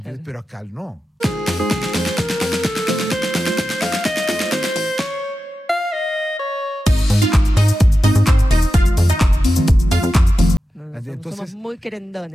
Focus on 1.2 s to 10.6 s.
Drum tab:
CC |----------------|----------------|----------------|x---------------|
HH |x-o-x-o-x-o-x-o-|x-o-x-o-x-o-x-o-|----------------|x-o-x-o-x-o-x-o-|
SH |----------------|----------------|----------------|xxxxxxxxxxxxxxxx|
CP |----------------|----------------|----------------|----x-------x---|
SD |o-o-oooooooooooo|oooooooooooooo--|o---------------|----------------|
BD |o---o---o---o---|o---o---o-------|o---------------|o---o---o---o---|

CC |----------------|
HH |x-o-x-o-x-o-x-o-|
SH |xxxxxxxxxxxxxxxx|
CP |----x-------x---|
SD |----------------|
BD |o---o---o---o---|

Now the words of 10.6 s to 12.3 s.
No, ¿Entendés? somos, muy querendones.